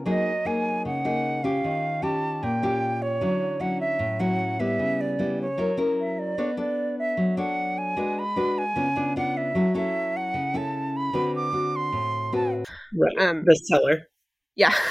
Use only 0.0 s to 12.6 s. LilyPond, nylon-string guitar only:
\new Staff \with { instrumentName = "Nylon-string guitar" } { \time 4/4 \key fis \phrygian \tempo 4 = 152 << { <ais dis' gis'>8 r8 <ais dis' gis'>4. <ais dis' gis'>4 <cis' f' g'>8~ | <cis' f' g'>4 <des' f' g'>4. <des' f' g'>4. | <fis cis' e'>4 <fis cis' e'>4. <fis cis' e'>4 <g b e'>8~ | <g b e'>4 <g b e'>8 r8 <cis' e' ais'>8 <cis' e' ais'>4. |
\key b \minor <d' a' cis''>8 <d' a'>2 <d' a' cis''>4. | <d' fis' b'>8 r8 <d' fis' b'>8 r8 <b d' eis'>8 <b d' eis'>8 <b d' eis'>4 | <cis' e' a'>8 <cis' e' a'>2 <cis' e' a'>4. | <c' fis' b'>4 <c' fis'>2 <c' fis' b'>4 | } \\ { fis2 cis2 | ees2 bes,2 | d2 a,2 | cis2 fis2 |
b2 fis2 | gis2 cis2 | fis2 cis2 | d2 a,2 | } >> }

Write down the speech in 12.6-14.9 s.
Right. Um, the cellar. Yeah,